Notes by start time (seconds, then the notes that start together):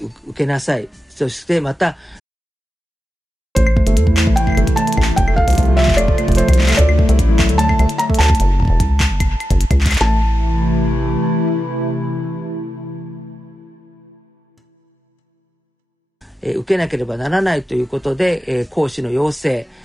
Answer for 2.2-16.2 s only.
3.55 A1 C3 E3 A3 E4 C5, kick, closed hi-hat
3.67 claves
3.77 A3, kick
3.87 G1 A3, closed hi-hat
3.97 E2 A4, closed hi-hat
4.07 A3, kick
4.17 A3, clap
4.27 A1 A3, kick
4.36 G5, closed hi-hat
4.47 A3, kick, claves
4.50 claves
4.52 claves
4.55 G1 A3, closed hi-hat, claves
4.57 claves
4.67 A4, kick, closed hi-hat
4.76 A3 A5, closed hi-hat
4.87 A3, closed hi-hat
4.93 closed hi-hat
4.97 A1 A3, kick, claves
5.02 clap
5.16 F1 F3 A3 F4 G5, kick, closed hi-hat
5.28 A3, claves
5.36 A4 F5, kick
5.48 C2 A3, closed hi-hat
5.50 closed hi-hat
5.53 closed hi-hat
5.55 closed hi-hat
5.58 C2 A3, kick, closed hi-hat
5.63 closed hi-hat
5.68 A3
5.77 E5, clap
5.83 clap
5.88 F1 A3, kick, clap
5.93 D5, clap
5.98 A3, closed hi-hat, claves
6.08 A4, kick
6.18 A3, closed hi-hat, claves
6.28 F1 A3, kick, closed hi-hat
6.32 closed hi-hat
6.35 C5, closed hi-hat
6.38 A3, closed hi-hat
6.49 C2, kick, closed hi-hat, claves
6.53 closed hi-hat
6.59 A3, clap
6.61 clap
6.63 clap
6.66 clap
6.69 A3, clap, closed hi-hat, claves
6.71 clap
6.74 clap
6.76 D2 D3 F#3 A3 E4 A4 D5, kick, clap, closed hi-hat
6.89 A3, claves
6.99 A3, kick
7.09 C2 A3, closed hi-hat
7.19 A1, kick, closed hi-hat
7.29 A3
7.39 A3, kick, clap
7.49 D2 A4, closed hi-hat
7.58 A3 A5, closed hi-hat
7.69 A3, kick, claves
7.79 C2 A3, closed hi-hat, claves
7.89 closed hi-hat
7.98 A3 A#5, closed hi-hat
8.10 A3, kick
8.14 closed hi-hat
8.19 D2 A4 A5, clap
8.22 clap
8.25 clap
8.27 A3, kick, clap
8.35 closed hi-hat
8.40 F#1, closed hi-hat
8.60 kick
8.62 kick
8.65 kick
8.68 E1, kick
8.80 C#2, kick, closed hi-hat
9.00 kick, clap
9.10 F#1
9.20 kick, closed hi-hat, claves
9.40 closed hi-hat, claves
9.50 F#1, kick, closed hi-hat
9.61 closed hi-hat
9.71 C#2, kick, closed hi-hat, claves
9.81 clap
9.86 kick, clap, closed hi-hat
9.91 clap, closed hi-hat, claves
9.94 clap, closed hi-hat
9.98 A1 C3 E3 A3 E4 A5, snare, clap, closed hi-hat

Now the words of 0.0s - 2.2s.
けなさいそしてまた